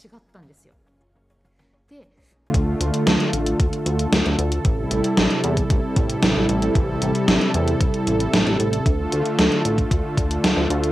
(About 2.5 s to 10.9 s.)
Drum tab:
HH |x-xxxxxxxxxxxxxx|x-xxxxxxx-xxx-xx|x-xxxxxxxxxxxxxx|x-xxxxxxx-xxx-xx|
SD |----o-------o---|----o-------o---|----o-------o---|----o-------o---|
BD |o-------o-------|o------oo-o-----|o-------o-------|o------oo-o-----|